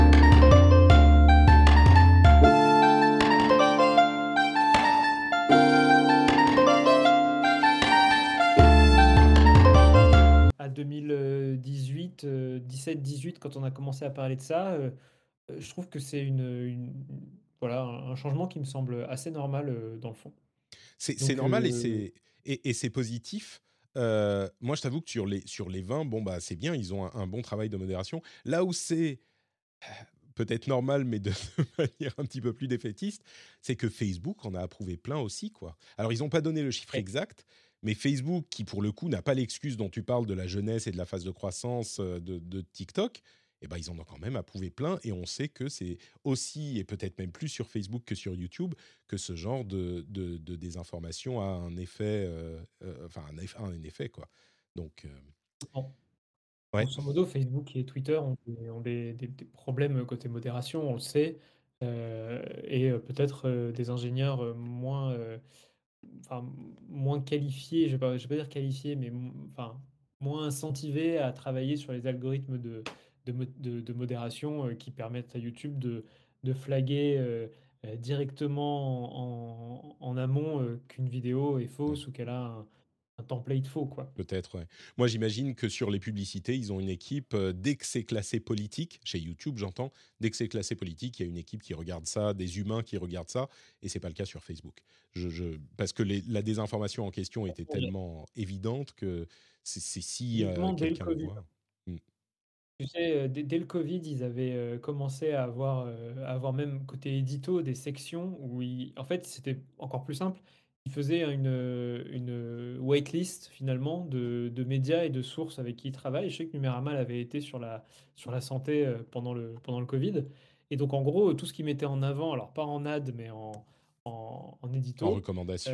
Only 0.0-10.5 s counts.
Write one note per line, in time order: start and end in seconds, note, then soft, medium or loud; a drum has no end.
0.00 0.31 D2 loud
0.00 2.39 D3 medium
0.00 2.39 C4 medium
0.00 2.40 F4 medium
0.00 2.41 A#4 medium
0.00 0.21 A5 medium
0.00 0.21 A6 medium
0.13 cajon slap loud
0.23 0.37 A#5 medium
0.23 0.38 A#6 medium
0.32 0.51 D2 loud
0.32 cajon bass loud
0.32 cajon slap medium
0.39 0.49 C6 medium
0.39 cajon slap soft
0.42 0.49 C5 medium
0.42 cajon slap medium
0.45 cajon slap soft
0.51 0.88 F2 loud
0.51 0.66 D5 medium
0.51 0.66 D6 loud
0.51 cajon bass medium
0.71 0.86 C5 medium
0.71 0.85 C6 medium
0.71 cajon slap soft
0.75 cajon slap soft
0.80 cajon slap soft
0.85 cajon slap soft
0.90 1.45 D2 loud
0.90 1.26 F5 loud
0.90 1.26 F6 medium
0.90 cajon bass loud
1.28 1.43 G5 medium
1.28 1.44 G6 medium
1.47 1.84 D2 loud
1.47 1.75 A5 medium
1.47 1.75 A6 medium
1.47 cajon bass medium
1.67 cajon slap loud
1.76 1.91 A#5 medium
1.76 1.91 A#6 medium
1.86 2.23 F2 loud
1.86 cajon bass loud
1.96 2.23 A5 medium
1.96 2.23 A6 medium
1.96 cajon slap medium
2.24 2.44 D2 loud
2.24 2.39 F5 medium
2.24 2.40 F6 medium
2.24 cajon bass loud
2.41 5.46 D3 medium
2.41 5.47 A3 medium
2.41 5.48 F4 medium
2.41 2.80 F5 medium
2.41 3.17 A5 loud
2.41 2.80 F6 medium
2.41 cajon slap soft
2.46 5.48 A4 medium
2.63 cajon slap soft
2.69 cajon slap soft
2.76 cajon slap soft
2.82 2.97 G5 medium
2.82 2.97 G6 medium
2.82 cajon slap soft
3.01 3.28 A5 medium
3.01 3.29 A6 medium
3.21 cajon slap loud
3.30 3.45 A#5 medium
3.30 3.46 A#6 medium
3.40 cajon slap medium
3.46 cajon slap soft
3.49 3.57 C5 medium
3.49 3.57 C6 medium
3.49 cajon slap medium
3.53 cajon slap soft
3.59 3.74 D5 medium
3.59 3.77 G5 medium
3.59 3.74 D6 medium
3.59 cajon slap soft
3.78 3.94 C5 medium
3.78 3.96 F5 medium
3.78 3.93 C6 medium
3.78 cajon slap soft
3.83 cajon slap soft
3.88 cajon slap soft
3.93 cajon slap soft
3.97 4.34 F5 loud
3.97 4.34 F6 medium
3.97 cajon slap soft
4.17 cajon slap soft
4.36 4.51 G5 medium
4.36 4.54 G5 medium
4.36 4.51 G6 medium
4.36 cajon slap soft
4.55 5.09 A5 medium
4.55 4.82 A5 medium
4.55 4.83 A6 medium
4.74 cajon slap loud
4.84 4.99 A#5 medium
4.84 4.99 A#6 medium
4.94 cajon slap soft
5.03 5.30 A5 medium
5.03 5.31 A6 medium
5.13 cajon slap soft
5.19 cajon slap soft
5.26 cajon slap soft
5.32 5.47 F5 medium
5.32 5.47 F6 medium
5.32 cajon slap soft
5.49 8.54 D3 medium
5.49 8.55 C4 medium
5.49 8.55 F4 medium
5.49 5.88 F5 loud
5.49 6.24 G5 loud
5.49 5.88 F6 medium
5.49 cajon slap soft
5.54 8.56 A#4 medium
5.70 cajon slap soft
5.77 cajon slap soft
5.83 cajon slap soft
5.90 6.05 G5 medium
5.90 6.05 G6 medium
5.90 cajon slap soft
6.09 6.36 A5 medium
6.09 6.36 A6 medium
6.28 cajon slap loud
6.38 6.52 A#5 medium
6.38 6.53 A#6 medium
6.47 cajon slap loud
6.54 6.64 C6 medium
6.54 cajon slap soft
6.57 6.65 C5 medium
6.57 cajon slap medium
6.60 cajon slap soft
6.67 6.82 D5 medium
6.67 6.85 F5 medium
6.67 6.81 D6 loud
6.67 cajon slap soft
6.86 7.01 C5 medium
6.86 7.04 E5 medium
6.86 7.01 C6 medium
6.86 cajon slap soft
6.91 cajon slap soft
6.96 cajon slap soft
7.00 cajon slap soft
7.05 7.41 F5 loud
7.05 7.42 F6 medium
7.05 cajon slap soft
7.24 cajon slap soft
7.43 7.62 F5 medium
7.43 7.58 G5 medium
7.43 7.59 G6 medium
7.43 cajon slap soft
7.63 8.36 G5 medium
7.63 7.90 A5 medium
7.63 7.90 A6 medium
7.63 cajon slap soft
7.82 cajon slap loud
7.92 8.06 A#5 medium
7.92 8.07 A#6 medium
8.01 cajon slap soft
8.11 8.38 A5 medium
8.11 8.38 A6 medium
8.11 cajon slap medium
8.21 cajon slap soft
8.27 cajon slap soft
8.33 cajon slap soft
8.40 8.58 F5 medium
8.40 8.54 F5 medium
8.40 8.55 F6 medium
8.40 cajon slap soft
8.56 8.89 D2 loud
8.56 10.51 D3 medium
8.56 10.51 A3 medium
8.56 10.51 F4 medium
8.56 8.95 F5 medium
8.56 9.32 A5 loud
8.56 8.96 F6 medium
8.56 cajon bass loud
8.61 10.51 A4 medium
8.78 cajon slap soft
8.85 9.15 C2 loud
8.85 cajon slap soft
8.91 cajon slap soft
8.97 9.12 G5 medium
8.97 9.13 G6 medium
8.97 cajon slap soft
9.17 9.54 D2 loud
9.17 9.44 A5 medium
9.17 9.44 A6 medium
9.17 cajon bass medium
9.36 cajon slap loud
9.46 9.60 A#5 medium
9.46 9.61 A#6 medium
9.55 9.74 F2 loud
9.55 cajon bass loud
9.55 cajon slap loud
9.62 9.72 C6 medium
9.62 cajon slap soft
9.65 9.73 C5 medium
9.65 cajon slap medium
9.68 cajon slap soft
9.74 9.95 D2 loud
9.74 9.90 D5 medium
9.74 9.93 G5 medium
9.74 9.89 D6 medium
9.74 cajon bass medium
9.93 10.05 A2 loud
9.93 10.09 C5 medium
9.93 10.12 F5 medium
9.93 10.08 C6 medium
9.93 cajon slap soft
9.98 cajon slap soft
10.03 10.12 D2 loud
10.03 cajon slap soft
10.08 cajon slap soft
10.13 10.43 D2 loud
10.13 10.49 F5 loud
10.13 10.49 F6 medium
10.13 cajon bass loud
10.32 cajon slap soft
10.42 10.51 F2 loud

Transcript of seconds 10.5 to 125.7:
2018, 17-18, quand on a commencé à parler de ça. Euh, je trouve que c'est une, voilà, un changement qui me semble assez normal dans le fond. C'est normal et c'est et, c'est positif. moi, je t'avoue que sur les, sur les 20, bon, bah, c'est bien, ils ont un, bon travail de modération. Là où c'est peut-être normal, mais de, manière un petit peu plus défaitiste, c'est que Facebook en a approuvé plein aussi, quoi. Alors, ils n'ont pas donné le chiffre exact, mais Facebook, qui pour le coup n'a pas l'excuse dont tu parles de la jeunesse et de la phase de croissance euh, de, TikTok, eh ben, ils en ont quand même approuvé plein, et on sait que c'est aussi, et peut-être même plus sur Facebook que sur YouTube, que ce genre de, de, désinformation a un effet, euh, euh, enfin, un effet, un effet, quoi. Donc... Ouais. Grosso modo, Facebook et Twitter ont des problèmes côté modération, on le sait, euh, et euh, peut-être, euh, des ingénieurs, moins, enfin, moins qualifiés, je ne vais pas dire qualifiés, mais enfin, moins incentivés à travailler sur les algorithmes de de modération, qui permettent à YouTube de de flaguer, directement en amont, qu'une vidéo est fausse ou qu'elle a un un template faux, quoi. Peut-être, ouais. Moi, j'imagine que sur les publicités, ils ont une équipe, euh, dès que c'est classé politique, chez YouTube, j'entends, dès que c'est classé politique, il y a une équipe qui regarde ça, des humains qui regardent ça, et c'est pas le cas sur Facebook. Je, parce que la désinformation en question était tellement évidente que c'est si euh, quelqu'un le voit. Hmm. Tu sais, euh, dès, le Covid, ils avaient commencé à avoir, à avoir même côté édito des sections où, en fait, c'était encore plus simple il faisait une, une waitlist finalement de, de, médias et de sources avec qui il travaille. Je sais que Numeramal avait été sur la, sur la santé euh, pendant le, pendant le Covid. Et donc en gros, tout ce qu'il mettait en avant, alors pas en ad, mais en, en, en édito. En recommandation.